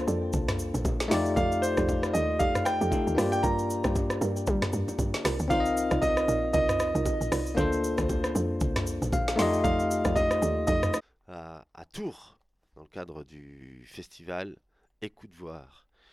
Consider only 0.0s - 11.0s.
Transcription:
Already playing: A#3 D4 F4 A4 C5
0.07 F2 A4 C5 D5, high bongo, low bongo, shaker
0.33 C2, kick, low conga, shaker
0.48 cross-stick, snare, mid tom, shaker
0.59 shaker
0.74 A#1, low bongo, shaker
0.85 A#1, kick, high bongo, low conga, shaker
1.00 snare, shaker
1.08 F2 A3 D#4 F4 G4 A4 D5, snare, open hi-hat, high bongo, low bongo, shaker
1.13 G4 D5
1.26 shaker
1.36 F2 D#4 G4 A4 D5 F5, kick, low conga, shaker
1.52 shaker
1.62 C5, shaker
1.77 F2 D#4 G4 A4 D5, kick, cross-stick, shaker
1.89 kick, high bongo, shaker
2.03 cross-stick, shaker
2.13 D#2 D#4 G4 A4 D5 D#5, high bongo, low bongo, shaker
2.39 F2 D#4 G4 A4 D5 F5, kick, low conga, shaker
2.55 cross-stick, mid tom, shaker
2.65 G5, cross-stick, shaker
2.81 F2 D#4 G4 A4 D5, low bongo, shaker
2.91 A3 D#4 F4 G4 A4, kick, high bongo, low conga, shaker
3.07 D#2, shaker
3.15 G2 A#3 D4 F4 G4 A#4, cross-stick, open hi-hat, high bongo, low bongo, shaker
3.20 G4 D5
3.32 G5, shaker
3.43 G2 F4 G4 A#4 A#5, kick, low conga, shaker
3.59 shaker
3.70 shaker
3.84 G2, kick, cross-stick, shaker
3.95 kick, high bongo, shaker
4.10 cross-stick, shaker
4.21 G2 F4 G4 A#4, high bongo, low bongo, shaker
4.36 shaker
4.47 G3, kick, low conga, shaker
4.62 cross-stick, snare, mid tom, shaker
4.73 G2, shaker
4.88 low bongo, shaker
4.99 G2, kick, high bongo, low conga, shaker
5.14 snare, shaker
5.25 C2 F4 G4 A#4, cross-stick, snare, open hi-hat, high bongo, low bongo, shaker
5.39 D2, shaker
5.48 C2 C4 D#4 F4 A#4 D5 F5, kick, low conga, shaker
5.52 A#4 C5
5.60 D#5
5.66 shaker
5.77 shaker
5.91 C2 D#4 F4 A#4 D5, kick, cross-stick, shaker
6.02 D#5, kick, high bongo, shaker
6.17 cross-stick, shaker
6.28 A#1 D#4 F4 A#4 D5, high bongo, low bongo, shaker
6.53 C2 D#4 F4 A#4 D#5, kick, low conga, shaker
6.69 cross-stick, mid tom, shaker
6.80 cross-stick, shaker
6.95 C2 D#4 F4 A#4 D#5, low bongo, shaker
7.06 kick, high bongo, low conga, shaker
7.21 A#1, shaker
7.32 C2 D#4 F4 A#4 D5, cross-stick, open hi-hat, high bongo, low bongo, shaker
7.46 shaker
7.55 D2 A#3 D4 F4 A4 C5, kick, low conga, shaker
7.59 A4 C5
7.72 shaker
7.84 shaker
7.98 D2, kick, cross-stick, shaker
8.09 kick, high bongo, shaker
8.24 cross-stick, shaker
8.35 F2 D4 A4 C5, high bongo, low bongo, shaker
8.60 C2, kick, low conga, shaker
8.76 cross-stick, snare, mid tom, shaker
8.87 shaker
9.02 A#1, low bongo, shaker
9.13 A#1 F5, kick, high bongo, low conga, shaker
9.28 snare, shaker
9.36 F2 A3 D#4 F4 G4 A4 D5 C6, snare, open hi-hat, high bongo, low bongo, shaker
9.40 G4 D#5
9.53 shaker
9.64 F2 D#4 G4 A4 D5 F5, kick, low conga, shaker
9.79 shaker
9.91 shaker
10.05 F2 D#4 G4 A4 D5, kick, cross-stick, shaker
10.16 D#5, kick, high bongo, shaker
10.31 cross-stick, shaker
10.42 D#2 D#4 G4 A4 D5, high bongo, low bongo, shaker
10.67 F2 D#4 G4 A4 D#5, kick, low conga, shaker
10.83 cross-stick, mid tom, shaker
10.93 cross-stick, shaker

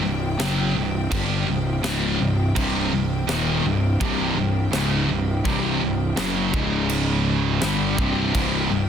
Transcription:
Already playing: C4 G5
0.03 C1 C2 G2
0.39 F#1 F#2 C#3 F#3, snare, crash
0.75 C1 C2 G2
1.11 G1 G2 D3 G3, kick, crash
1.47 C1 C2 G2
1.83 C#1 C#2 G#2 C#3, snare, crash
2.20 C1 C2 G2
2.56 C1 C2 G2 C3, kick, crash
2.91 C1 C2 G2
3.27 D#1 D#2 A#2, snare, crash
3.31 D#3
3.64 C1 C2 G2
4.00 C1 C2 G2 C3, kick, crash
4.35 C1 C2 G2
4.72 C#1 C#2 G#2 C#3, snare, crash
5.08 C1 C2 G2
5.44 C1 C2 G2 C3, kick, crash
5.81 C1 C2 G2
6.17 F#1 F#2 C#3 F#3, snare, crash
6.53 C#1 C#2 G#2 C#3 G#3 G#4, kick
6.89 crash
7.61 G1 G2 D3 G3 C4 G5, snare, crash
7.98 C1 C2 G2 C3, kick
8.35 C1 C2 G2 C3, kick, crash
8.70 C1 C2 G2

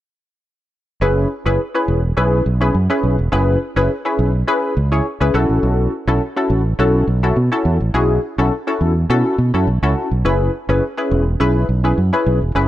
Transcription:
1.01 F#1 C#4 E4 G#4 B4
1.46 F#1 C#4 E4 G#4 B4
1.74 C#4 E4 G#4 B4
1.88 E1
2.17 B1 C#4 E4 G#4 B4
2.46 B1
2.61 C#4 E4 G#4 B4
2.75 F#2
2.90 C#4 E4 G#4 B4
3.03 B1
3.19 E1
3.32 F#1 C#4 E4 G#4 B4
3.76 F#1 C#4 E4 G#4 B4
4.05 C#4 E4 G#4 B4
4.19 B1
4.47 C#4 E4 G#4 B4
4.77 C#2
4.92 C#4 E4 G#4 C#5
5.20 C#2 C#4 E4 G#4 B4
5.34 B1 C#4 E4 F#4 A4
5.49 A1
5.63 B1
6.07 B1 C#4 E4 F#4 A4
6.36 C#4 E4 F#4 A4
6.50 A1
6.79 B1 C#4 E4 F#4 A4
7.08 B1
7.23 C#4 E4 F#4 A4
7.36 B2
7.52 C#4 E4 F#4 A4
7.65 E2
7.80 A1
7.94 B1 C#4 E4 F#4 G#4
8.38 B1 C#4 E4 F#4 A4
8.67 C#4 E4 F#4 A4
8.81 E2
9.10 B2 C#4 E4 F#4 A4
9.38 B2
9.54 F#2 C#4 E4 F#4 A4
9.67 B1
9.82 C#2 C#4 E4 F#4 A4
10.11 B1
10.25 F#1 C#4 E4 G#4 B4
10.69 F#1 C#4 E4 G#4 B4
10.97 C#4 E4 G#4 B4
11.11 E1
11.40 B1 C#4 E4 G#4 B4
11.69 B1
11.84 C#4 E4 G#4 B4
11.98 F#2
12.13 C#4 E4 G#4 B4
12.26 B1
12.42 E1
12.55 F#1 C#4 E4 G#4 B4

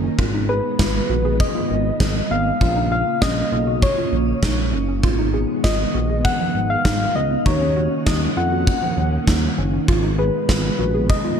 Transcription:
Already playing: D#3 A#3 C#4 D#4
0.04 C#4
0.19 G#1 D#3 G#3 B3 F4, kick
0.34 D#4
0.49 G#4 B4
0.79 G#1 F4, kick, snare
1.10 A#1 F#4
1.25 G#4
1.40 D#5, kick
1.55 F4
1.70 G#1
2.00 G#1 D#4, kick, snare
2.31 G#1 B3 F5
2.46 B3
2.61 A#1 C#3 A#3 F4, kick
2.76 D#4
2.92 F4 F5
3.22 A#1 C#4 D#5, kick, snare
3.52 B1 F4
3.67 F#4
3.82 C#5, kick
3.97 F4
4.13 A#1
4.43 A#1 D#4, kick, snare
4.73 F#1 C#4
4.88 C#4
5.03 G#1 D#3 G#3 B3 F4, kick
5.19 D#4
5.34 G#4
5.64 G#1 F4 D#5, kick, snare
5.94 A#1 F#4
6.09 G#4
6.25 F#5, kick
6.40 F3
6.55 G#1
6.70 F5
6.85 G#1 D#4, kick, snare
7.16 C#2 B3 D#5
7.31 B3
7.46 D#2 A#3 C#4 D#4 C#5 F#5, kick
7.61 C#4
7.76 F#4
8.06 D#2 D#4 D#5, kick, snare
8.37 F2 F4 F#5
8.52 F#4
8.67 kick
8.82 F3
8.97 D#2
9.27 D#2 D#4, kick, snare
9.58 F#1 C#4
9.73 C#4
9.88 G#1 G#3 B3 F4, kick
10.03 D#4
10.19 G#4 B4
10.49 G#1 F4, kick, snare
10.79 A#1 F#4
10.94 G#4
11.10 D#5, kick
11.24 F4

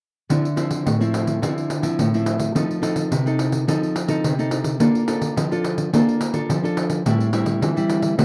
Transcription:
0.29 D3 F3 C4 E4, pandeiro
0.45 pandeiro
0.56 F3 C4 E4, pandeiro
0.71 pandeiro
0.86 A2, pandeiro
1.00 F3 C4 E4, pandeiro
1.14 pandeiro
1.27 pandeiro
1.42 D3 F3 C4 E4, pandeiro
1.58 pandeiro
1.70 pandeiro
1.82 F3 C4 E4, pandeiro
1.99 A2, pandeiro
2.14 F3 C4 E4, pandeiro
2.26 pandeiro
2.40 pandeiro
2.55 F3 C4 D#4 A4, pandeiro
2.71 pandeiro
2.82 C4 D#4 A4, pandeiro
2.96 pandeiro
3.11 C3, pandeiro
3.26 C4 D#4 A4, pandeiro
3.39 pandeiro
3.52 pandeiro
3.67 F3 C4 D#4 A4, pandeiro
3.83 pandeiro
3.96 pandeiro
4.08 C4 D#4 A4, pandeiro
4.24 C3, pandeiro
4.38 C4 D#4 A4, pandeiro
4.51 pandeiro
4.64 pandeiro
4.80 A#3 D4 F4 A4, pandeiro
4.95 pandeiro
5.07 D4 F4 A4, pandeiro
5.22 pandeiro
5.36 F3, pandeiro
5.51 D4 F4 A4, pandeiro
5.64 pandeiro
5.78 pandeiro
5.93 A#3 D4 F4 A4, pandeiro
6.09 pandeiro
6.21 pandeiro
6.33 D4 F4 A4, pandeiro
6.49 F3, pandeiro
6.63 D4 F4 A4, pandeiro
6.77 pandeiro
6.90 pandeiro
7.06 A2 G3 C4 E4, pandeiro
7.20 pandeiro
7.33 G3 C4 E4, pandeiro
7.46 pandeiro
7.62 E3, pandeiro
7.76 G3 C4 E4, pandeiro
7.90 pandeiro
8.02 pandeiro
8.18 D3 A3 C4 F#4, pandeiro

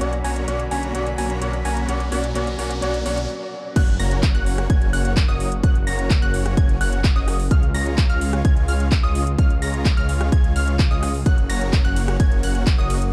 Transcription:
Already playing: F#3, riser
0.00 B1 D3 F#3 A#3 C#4 F#4 C#5 D5 F#5 B5, closed hi-hat
0.13 closed hi-hat
0.24 B1 A#3 C#4 F#4 C#5 G#5 A#5, open hi-hat
0.36 closed hi-hat
0.47 B1 F#3 A#3 C#4 F#4 C#5 D5 F#5, closed hi-hat
0.60 closed hi-hat
0.71 B1 A#3 C#4 F#4 C#5 G#5 A#5, open hi-hat
0.83 closed hi-hat
0.94 B1 F#3 A#3 C#4 F#4 C#5 D5 F#5, closed hi-hat
1.06 closed hi-hat
1.18 B1 A#3 C#4 F#4 C#5 G#5 A#5, open hi-hat
1.30 closed hi-hat
1.40 B1 F#3 A#3 C#4 F#4 C#5 D5 F#5, closed hi-hat
1.53 closed hi-hat
1.65 B1 A#3 C#4 F#4 C#5 G#5 A#5, open hi-hat
1.77 closed hi-hat
1.87 B1 F#3 A#3 C#4 F#4 C#5 D5 F#5, closed hi-hat
2.00 closed hi-hat
2.11 B1 F#3 A#3 C#4 F#4 C#5 D5 F#5, open hi-hat
2.24 closed hi-hat
2.34 B1 F#3 A#3 C#4 F#4 C#5 D5 F#5, closed hi-hat
2.47 closed hi-hat
2.58 B1 F#3 A#3 C#4 F#4 C#5 D5 F#5, open hi-hat
2.71 closed hi-hat
2.81 B1 F#3 A#3 C#4 F#4 C#5 D5 F#5, closed hi-hat
2.94 closed hi-hat
3.04 B1 F#3 A#3 C#4 F#4 C#5 D5 F#5, open hi-hat
3.17 closed hi-hat
3.76 F#1 C#3 A#3 C#4 F#4 C#5 F#5 F#6, kick, closed hi-hat, crash, impact
3.88 closed hi-hat
3.99 F#1 A#3 C#4 F#4 C#5 A#5 A#6, open hi-hat
4.11 closed hi-hat
4.23 kick, clap, closed hi-hat
4.35 F#1 A#3 C#4 F#4 C#5 F#5 F#6, closed hi-hat
4.46 open hi-hat
4.58 cross-stick, closed hi-hat
4.70 F#1 A#3 C#4 F#4 C#5 G#5 G#6, kick, closed hi-hat
4.82 closed hi-hat
4.93 F#1 A#3 C#4 F#4 C#5 F#5 F#6, open hi-hat
5.05 closed hi-hat
5.17 kick, clap, closed hi-hat
5.28 F#1 A#3 C#4 F#4 C#5 D#5 D#6
5.40 open hi-hat
5.52 closed hi-hat
5.63 F#1 A#3 C#4 F#4 C#5 F#5 F#6, kick, closed hi-hat
5.75 closed hi-hat
5.87 F#1 A#3 C#4 F#4 C#5 A#5 A#6, open hi-hat
5.99 closed hi-hat
6.10 kick, clap, closed hi-hat
6.22 F#1 A#3 C#4 F#4 C#5 F#5 F#6, closed hi-hat
6.34 open hi-hat
6.46 cross-stick, closed hi-hat
6.57 F#1 A#3 C#4 F#4 C#5 G#5 G#6, kick, closed hi-hat
6.69 closed hi-hat
6.81 F#1 A#3 C#4 F#4 C#5 F#5 F#6, open hi-hat
6.93 closed hi-hat
7.04 kick, clap, closed hi-hat
7.16 F#1 A#3 C#4 F#4 C#5 D#5 D#6
7.28 cross-stick, open hi-hat
7.39 open hi-hat
7.51 C#2 G#3 C#4 F4 C#5 F5 F6, kick, closed hi-hat
7.63 closed hi-hat
7.74 C#2 G#3 C#4 F4 C#5 A#5 A#6, open hi-hat
7.86 closed hi-hat
7.98 kick, clap, closed hi-hat
8.10 C#2 G#3 C#4 F4 C#5 F5 F6, closed hi-hat
8.21 open hi-hat
8.33 cross-stick, closed hi-hat
8.45 C#2 G#3 C#4 F4 C#5 G#5 G#6, kick, closed hi-hat
8.57 closed hi-hat
8.68 C#2 G#3 C#4 F4 C#5 F5 F6, open hi-hat
8.80 closed hi-hat
8.92 kick, clap, closed hi-hat
9.03 C#2 G#3 C#4 F4 C#5 D#5 D#6
9.15 open hi-hat
9.27 closed hi-hat
9.39 C#2 G#3 C#4 F4 C#5 F5 F6, kick, closed hi-hat
9.50 closed hi-hat
9.62 C#2 G#3 C#4 F4 C#5 A#5 A#6, open hi-hat
9.74 closed hi-hat
9.85 kick, clap, closed hi-hat
9.97 C#2 G#3 C#4 F4 C#5 F5 F6, closed hi-hat
10.09 open hi-hat
10.21 cross-stick, closed hi-hat
10.32 C#2 G#3 C#4 F4 C#5 G#5 G#6, kick, closed hi-hat
10.44 closed hi-hat
10.56 C#2 G#3 C#4 F4 C#5 F5 F6, open hi-hat
10.68 closed hi-hat
10.79 kick, clap, closed hi-hat
10.91 C#2 G#3 C#4 F4 C#5 D#5 D#6
11.03 cross-stick, open hi-hat
11.14 open hi-hat
11.26 F#1 A#3 C#4 F#4 C#5 F#5 F#6, kick, closed hi-hat, ride
11.38 closed hi-hat
11.49 F#1 A#3 C#4 F#4 C#5 A#5 A#6, open hi-hat, ride
11.61 closed hi-hat
11.73 kick, clap, closed hi-hat, ride
11.85 F#1 A#3 C#4 F#4 C#5 F#5 F#6, closed hi-hat
11.96 open hi-hat, ride
12.08 cross-stick, closed hi-hat
12.20 F#1 A#3 C#4 F#4 C#5 G#5 G#6, kick, closed hi-hat, ride
12.32 closed hi-hat
12.43 F#1 A#3 C#4 F#4 C#5 F#5 F#6, open hi-hat, ride
12.55 closed hi-hat
12.67 kick, clap, closed hi-hat, ride
12.78 F#1 A#3 C#4 F#4 C#5 D#5 D#6
12.90 open hi-hat, ride
13.02 closed hi-hat

